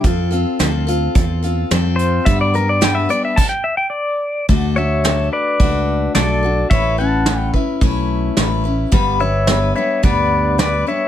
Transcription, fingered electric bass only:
X:1
M:4/4
L:1/8
Q:1/4=108
K:Gmix
V:1 name="Fingered electric bass" clef=bass
F,,2 D,,2 E,,2 F,,2 | G,,4 z4 | [K:D] D,,4 C,,2 B,,,2 | A,,,4 B,,,2 A,,,2 |
G,,,4 D,,4 |]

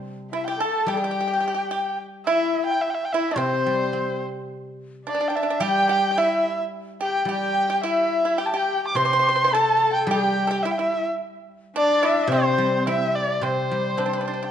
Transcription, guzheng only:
X:1
M:2/4
L:1/8
Q:1/4=108
K:none
V:1 name="Guzheng" clef=bass
[C,G,C]2 z G,- | G,4- | G, z3 | C, G, C2- |
C2 z2 | G,4- | G,2 G,2- | G,4 |
C,4 | G,4- | G,2 z2 | C, G, C2 |
C, G, C2 |]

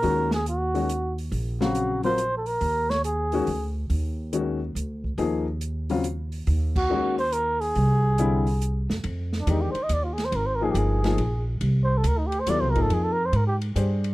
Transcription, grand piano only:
X:1
M:3/4
L:1/8
Q:"Swing" 1/4=140
K:Ebdor
V:1 name="Grand piano"
[E,A,DG] z2 [E,A,DG] z2 | z [D,G,Cf]2 [G,CFB] z2 | z3 [E,A,DG] z2 | z2 [E,A,DG] z3 |
[F,B,EA] z2 [D,G,CF] z2 | z2 [E,A,DG] z3 | z2 [=D,=G,C=E] z3 | [K:Fdor] z2 [E,A,DG] z3 |
z [F,B,EA]2 [F,B,EA] z2 | z4 [_G,=B,=E=A] [F,_B,_E_A]- | [F,B,EA] z3 [DGAc]2 |]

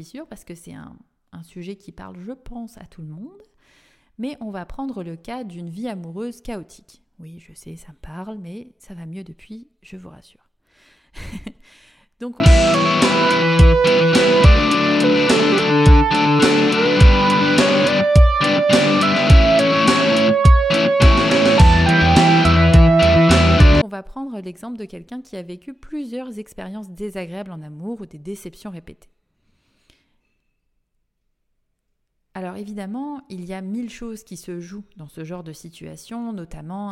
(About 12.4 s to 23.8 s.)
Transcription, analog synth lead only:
X:1
M:4/4
L:1/16
Q:1/4=105
K:Edor
V:1 name="Analog synth lead"
e2 c2 B2 B8 d2- | d2 B2 A3/2 G/2 A6 A2 B2- | B2 B2 c2 d8 e2- | e2 c6 c6 c2 |
a2 g2 g2 e2 e6 d2 |]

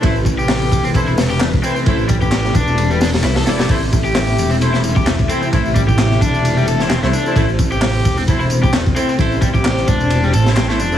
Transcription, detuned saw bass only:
X:1
M:4/4
L:1/16
Q:"Swing 16ths" 1/4=131
K:Am
V:1 name="Detuned saw bass" clef=bass
A,,,6 E,,,8 z2 | A,,,6 E,,,6 C,,2 E,,,2 | A,,,6 E,,,8 z2 | A,,,6 E,,,4 E,,,3 C,, z2 |
A,,,6 E,,,8 z2 | A,,,6 E,,,4 A,,,4 E,,,2 |]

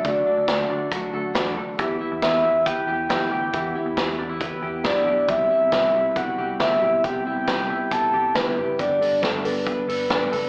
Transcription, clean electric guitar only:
X:1
M:4/4
L:1/16
Q:1/4=137
K:Em
V:1 name="Clean electric guitar"
[D,F,A,DA]2 D2 A,2 D2 F,2 A2 D2 A2 | E,2 E2 B,2 E2 B,2 G2 E2 G2 | E,2 E2 B,2 D E B,2 G2 D E G2 | C,2 E2 B,2 E2 G,2 G2 E2 G2 |
C,2 E2 B,2 E2 G,2 G2 E2 G2 | G,2 D2 B,2 D2 B,2 A2 D2 A2 |]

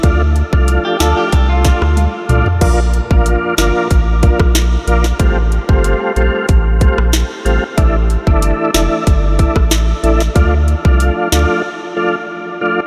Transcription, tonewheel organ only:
X:1
M:4/4
L:1/16
Q:1/4=93
K:Dm
V:1 name="Tonewheel organ"
[F,A,DF] z2 [F,A,DF]3 [F,A,DF]2 z2 [F,A,DF] z3 [F,A,DF] z | [F,B,DF] z2 [F,B,DF]3 [F,B,DF]2 z2 [F,B,DF] z3 [F,B,DF] z | [G,A,CF] z2 [G,A,CF]3 [G,A,CF]2 z2 [G,A,CF] z3 [G,A,CF] z | [E,A,DE] z2 [E,A,DE]3 [E,A,DE]2 z2 [E,A,DE] z3 [E,A,DE] z |
[F,A,DF] z2 [F,A,DF]3 [F,A,DF]2 z2 [F,A,DF] z3 [F,A,DF] z |]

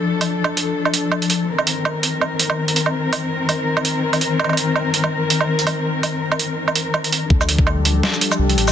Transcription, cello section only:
X:1
M:4/4
L:1/8
Q:"Swing 16ths" 1/4=165
K:Cdor
V:1 name="Cello section"
[F,DA]8 | [E,CB]8- | [E,CB]8- | [E,CB]8- |
[E,CB]8 | [F,DA]8 |]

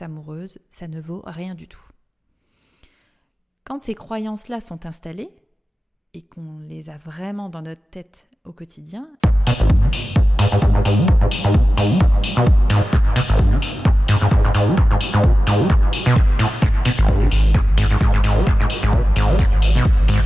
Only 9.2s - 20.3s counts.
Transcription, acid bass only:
X:1
M:4/4
L:1/16
Q:"Swing 16ths" 1/4=130
K:G#phr
V:1 name="Acid bass" clef=bass
G,, z B,, G,,, G,, D, z2 G,, z G,, G,, G,, G,, G,, G, | G,, G,, z G,, B,, z G,, G, G,, z2 B,, z2 G,, z | G,, z B,, G,,, G,, D, z2 G,, z G,, G,, G,, G,, G,, G, | G,, G,, z G,, B,, z G,, G, G,, z2 B,, A,, z A,, z |
G,, z B,, G,,, G,, D, z2 G,, z G,, G,, G,, G,, G,, G, | G,, G,, z G,, B,, z G,, G, G,, z2 B,, z2 G,, z |]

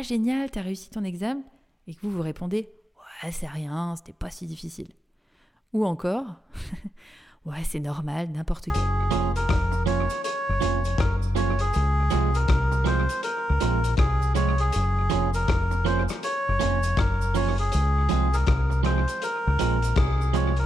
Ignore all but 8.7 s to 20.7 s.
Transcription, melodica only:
X:1
M:4/4
L:1/16
Q:"Swing 16ths" 1/4=80
K:Db
V:1 name="Melodica"
A3 B3 d2 d4 B2 d A- | A3 B3 c2 B4 A2 d A- | A3 B3 c2 d4 B2 d A- | A3 B3 c2 B4 A2 d B |]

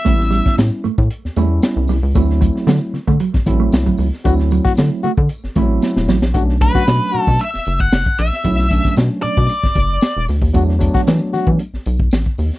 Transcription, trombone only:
X:1
M:4/4
L:1/16
Q:1/4=114
K:Bm
V:1 name="Trombone"
z16 | z16 | F z2 F z2 F z8 z | F z2 F z2 F2 z8 |
z16 | F z2 F z2 F2 z8 |]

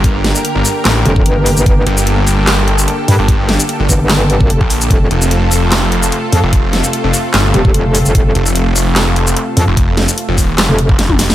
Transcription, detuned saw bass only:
X:1
M:4/4
L:1/16
Q:"Swing 16ths" 1/4=148
K:Fmix
V:1 name="Detuned saw bass" clef=bass
G,,,3 z2 G,,, z2 A,,,2 z6 | z2 G,,,4 G,,,6 z3 G,,,- | G,,,3 z2 G,,, z6 z B,,,3 | z2 F,,,4 F,,,6 z3 F,,,- |
F,,,3 z2 F,,, z2 G,,,2 z6 | z2 F,,,4 F,,,6 z3 F,,,- | F,,,3 z2 F,,, E,,,2 F,,, z2 F,,,4 E,,, |]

